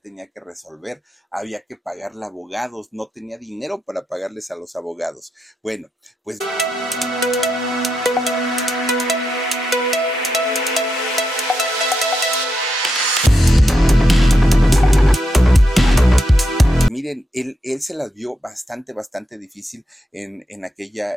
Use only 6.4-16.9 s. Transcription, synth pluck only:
6.40 6.54 G4 medium
6.60 6.87 E5 medium
7.22 7.42 B4 medium
7.43 7.70 E5 medium
8.06 8.25 B4 medium
8.26 8.53 E5 medium
8.89 9.08 B4 medium
9.10 9.37 E5 medium
9.72 9.92 B4 medium
9.93 10.20 E5 loud
10.35 10.62 E5 loud
10.76 11.03 E5 loud
11.18 11.45 E5 loud
11.60 11.79 E5 loud
11.81 12.00 E5 loud
12.01 12.21 E5 loud
12.22 12.42 E5 loud

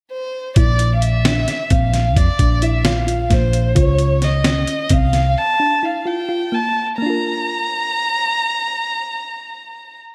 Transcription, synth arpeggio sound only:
0.57 0.86 E4 medium
1.25 1.54 D4 medium
1.71 2.00 C4 medium
2.39 2.54 D4 medium
2.62 2.77 E4 medium
2.85 3.00 F4 medium
3.07 3.22 F4 medium
3.30 3.60 A#3 medium
3.75 4.05 F4 medium
4.45 4.74 C#4 medium
4.91 5.20 C4 medium
5.60 5.75 D4 medium
5.83 5.98 E4 medium
6.06 6.21 F4 medium
6.29 6.44 F4 medium
6.52 6.82 A#3 medium
6.98 9.98 A#3 medium
7.02 10.03 D4 medium
7.02 10.07 F4 medium
7.10 10.10 A#4 medium

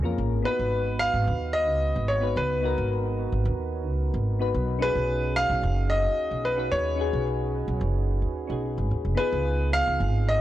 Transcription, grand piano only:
0.45 1.01 B4 medium
0.99 1.56 F5 loud
1.53 2.10 D#5 loud
2.08 2.36 C#5 medium
2.37 2.87 B4 medium
4.82 5.38 B4 loud
5.36 5.92 F5 loud
5.90 6.46 D#5 loud
6.45 6.73 B4 medium
6.72 7.23 C#5 loud
9.17 9.68 B4 medium
9.73 10.29 F5 loud
10.29 10.40 D#5 loud

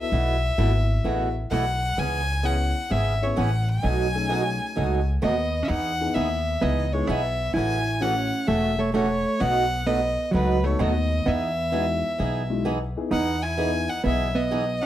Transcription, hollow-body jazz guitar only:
5.23 5.63 B3 medium
5.63 5.68 C#4 medium
5.68 6.15 D#4 medium
6.15 6.60 B3 medium
6.61 6.93 B3 medium
6.93 7.07 G#3 medium
7.07 7.54 B3 medium
7.54 8.01 E4 medium
8.01 8.47 C#4 medium
8.48 8.78 A3 medium
8.79 8.93 A3 medium
8.94 9.40 A3 medium
9.40 9.85 B3 medium
9.87 10.33 B3 medium
10.31 10.64 F#3 medium
10.64 10.79 A3 medium
10.79 11.25 B3 medium
11.26 12.65 B3 medium
13.11 13.43 D#4 medium
13.43 13.89 E4 medium
13.89 14.04 D#4 medium
14.04 14.33 B3 medium
14.35 14.83 B3 medium

